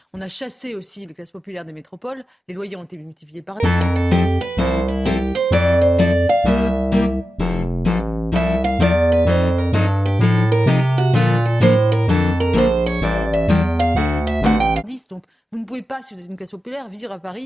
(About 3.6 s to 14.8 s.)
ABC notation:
X:1
M:4/4
L:1/8
Q:"Swing" 1/4=128
K:F
V:1 name="Steel-string acoustic guitar"
(3A B A G =B c E G c | d c d f e3 z | z4 e f d =B | c B A G A B G _G |
F A c B A B c _d | d e g f ^f e (3f g =f |]
V:2 name="Steel-string acoustic guitar"
[F,CEA] z [F,CEA] z [F,CEA] z [F,CEA] z | [F,CEA] z [F,CEA] z [C,G,B,EG] z [C,G,B,EG] z | [F,CEA] z [F,CEA] z [F,CEA] z [F,CEA] z | [F,C_EA] z [F,CEA] z [F,CEA] z [F,CEA] z |
[D,F,B,DA] z [D,F,B,DA] z [D,F,B,DA] z [D,F,B,DA] z | [E,G,CEA] z [E,G,CEA] z [D,A,C^FA] z [D,A,CFA] z |]
V:3 name="FM bass" clef=bass
F,,4 C,,4 | F,,4 C,,4 | F,,,2 A,,,2 C,,2 E,,2 | F,,2 G,,2 A,,2 C,2 |
B,,2 A,,2 F,,2 B,,,2 | A,,,2 E,,2 D,,2 A,,,2 |]